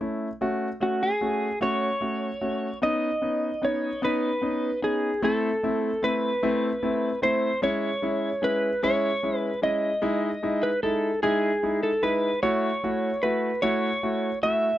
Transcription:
0.01 A3 C#4 E4
0.41 A3 C#4 F#4
0.80 A3 C#4 F#4
1.03 G#4
1.21 A3 C#4 F#4
1.61 A3 C#4 F#4 C#5
2.01 A3 C#4 F#4
2.41 A3 C#4 F#4
2.82 B3 C#4 D#4 D#5
3.22 B3 C#4 D#4
3.62 B3 C#4 D#4 C#5
4.02 B3 C#4 D#4 B4
4.42 B3 C#4 D#4
4.82 B3 C#4 D#4 G#4
5.22 A3 C4 E4 A4
5.63 A3 C4 E4
6.02 A3 C4 E4 B4
6.43 A3 C4 E4
6.83 A3 C4 E4
7.22 A3 C4 E4 C5
7.62 G#3 C#4 E4 C#5
8.02 G#3 C#4 E4
8.42 G#3 C#4 E4 B4
8.83 G#3 C#4 E4 C#5
9.23 G#3 C#4 E4
9.39 B4
9.62 G#3 C#4 E4 D#5
10.02 G#3 D#4 E4
10.43 G#3 D#4 E4
10.63 B4
10.83 G#3 D#4 E4 A4
11.23 G#3 D#4 E4 G#4
11.63 G#3 D#4 E4
11.83 A4
12.02 G#3 D#4 E4 B4
12.43 A3 E4 F#4 C#5
12.84 A3 E4 F#4
13.23 A3 E4 F#4 B4
13.62 A3 E4 F#4 C#5
14.03 A3 E4 F#4
14.43 A3 E4 F#4 E5

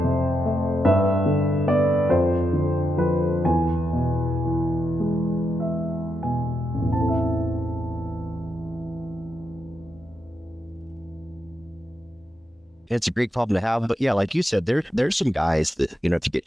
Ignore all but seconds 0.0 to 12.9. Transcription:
Already playing: F2 A4 C5
0.04 C3
0.45 A3
0.85 G2 B4 E5
1.26 D3
1.67 B3 D5
2.09 F2 F4 C5
2.53 D3
2.97 F3 B4
3.44 E2 B4 G#5
3.93 B2
4.45 E3
5.00 G#3
5.60 E5
6.23 B2 G#5
6.74 A1
6.81 E2
6.87 E3
6.92 C4 A5
7.01 A4
7.08 E5

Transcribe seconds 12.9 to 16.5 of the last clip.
It's a great problem to have. But yeah, like you said, there there's some guys that you know if you get